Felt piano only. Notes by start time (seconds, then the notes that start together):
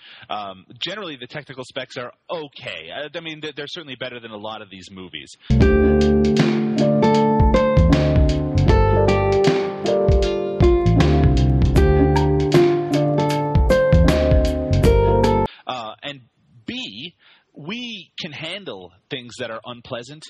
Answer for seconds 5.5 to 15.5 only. Already playing: A3 F4 G4 C5 C#5
5.60 D3 A3 F4
5.65 C5
5.83 D3 A3 F4
5.88 C5
6.77 D3 A3 F4
6.81 D5
7.90 D3 C4 F#4
7.94 D#5
8.65 G3 F4 A4 A#4
8.69 C5
8.92 G3 F4 A4 A#4
8.96 D5
9.84 G3 F4 A4 A#4
9.88 D5
10.96 D3 C4 E4 F4
11.01 G4
11.75 D3 D4 F4
11.79 C5
11.99 D3 D4 F4
12.04 G4
12.91 D3 D4 F4
12.95 D5
14.04 D3 C4 F#4
14.09 D#5
14.82 G3 F4 A4 A#4
14.87 C5
15.06 G3 A#3 F4 A4
15.11 C5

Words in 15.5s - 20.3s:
Uh, and B, we can handle things that are unpleasant.